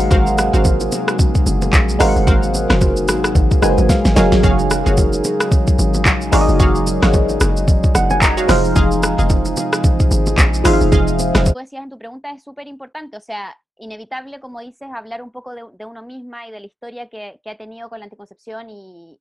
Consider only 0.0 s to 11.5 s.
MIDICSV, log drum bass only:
0, 0, Header, 1, 2, 480
1, 0, Start_track
1, 0, Tempo, 540541
1, 99, Time_signature, 4, 2, 24, 8
1, 10252, End_track
2, 0, Start_track
2, 0, Title_t, "Log drum bass"
2, 0, Program_c, 0, 39
2, 99, Note_on_c, 0, 32, 113
2, 446, Note_off_c, 0, 32, 0
2, 477, Note_on_c, 0, 32, 99
2, 790, Note_off_c, 0, 32, 0
2, 1298, Note_on_c, 0, 30, 95
2, 1518, Note_off_c, 0, 30, 0
2, 1536, Note_on_c, 0, 34, 91
2, 1757, Note_off_c, 0, 34, 0
2, 1778, Note_on_c, 0, 32, 101
2, 1906, Note_off_c, 0, 32, 0
2, 1917, Note_on_c, 0, 30, 94
2, 2010, Note_off_c, 0, 30, 0
2, 2018, Note_on_c, 0, 32, 111
2, 2365, Note_off_c, 0, 32, 0
2, 2397, Note_on_c, 0, 30, 91
2, 2738, Note_on_c, 0, 32, 101
2, 2752, Note_off_c, 0, 30, 0
2, 2958, Note_off_c, 0, 32, 0
2, 2977, Note_on_c, 0, 32, 95
2, 3105, Note_off_c, 0, 32, 0
2, 3218, Note_on_c, 0, 30, 89
2, 3346, Note_off_c, 0, 30, 0
2, 3358, Note_on_c, 0, 32, 87
2, 3450, Note_off_c, 0, 32, 0
2, 3598, Note_on_c, 0, 32, 94
2, 3690, Note_off_c, 0, 32, 0
2, 3699, Note_on_c, 0, 30, 106
2, 3826, Note_off_c, 0, 30, 0
2, 3838, Note_on_c, 0, 32, 92
2, 3930, Note_off_c, 0, 32, 0
2, 3938, Note_on_c, 0, 30, 113
2, 4286, Note_off_c, 0, 30, 0
2, 4318, Note_on_c, 0, 30, 99
2, 4630, Note_off_c, 0, 30, 0
2, 5139, Note_on_c, 0, 32, 89
2, 5377, Note_on_c, 0, 34, 100
2, 5390, Note_off_c, 0, 32, 0
2, 5597, Note_off_c, 0, 34, 0
2, 5619, Note_on_c, 0, 32, 103
2, 5746, Note_off_c, 0, 32, 0
2, 5758, Note_on_c, 0, 30, 95
2, 5850, Note_off_c, 0, 30, 0
2, 5859, Note_on_c, 0, 30, 110
2, 6206, Note_off_c, 0, 30, 0
2, 6238, Note_on_c, 0, 32, 83
2, 6550, Note_off_c, 0, 32, 0
2, 6578, Note_on_c, 0, 30, 103
2, 6926, Note_off_c, 0, 30, 0
2, 7058, Note_on_c, 0, 30, 94
2, 7503, Note_off_c, 0, 30, 0
2, 7538, Note_on_c, 0, 29, 101
2, 7758, Note_off_c, 0, 29, 0
2, 7778, Note_on_c, 0, 29, 114
2, 8126, Note_off_c, 0, 29, 0
2, 8158, Note_on_c, 0, 29, 97
2, 8470, Note_off_c, 0, 29, 0
2, 8978, Note_on_c, 0, 32, 89
2, 9198, Note_off_c, 0, 32, 0
2, 9216, Note_on_c, 0, 34, 102
2, 9437, Note_off_c, 0, 34, 0
2, 9458, Note_on_c, 0, 32, 94
2, 9586, Note_off_c, 0, 32, 0
2, 9598, Note_on_c, 0, 29, 90
2, 9690, Note_off_c, 0, 29, 0
2, 9698, Note_on_c, 0, 29, 105
2, 10046, Note_off_c, 0, 29, 0
2, 10079, Note_on_c, 0, 29, 92
2, 10252, Note_off_c, 0, 29, 0
2, 10252, End_track
0, 0, End_of_file